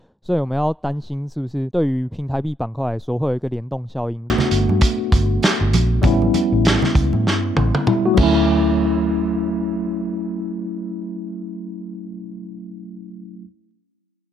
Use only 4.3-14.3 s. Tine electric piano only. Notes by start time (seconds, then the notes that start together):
Already playing: A3 B3 D4 F#4
6.02 G3 B3 C#4
6.06 E4
7.88 G3 E4
8.06 A3 F#4
8.14 F#3 A3
8.20 C#4 E4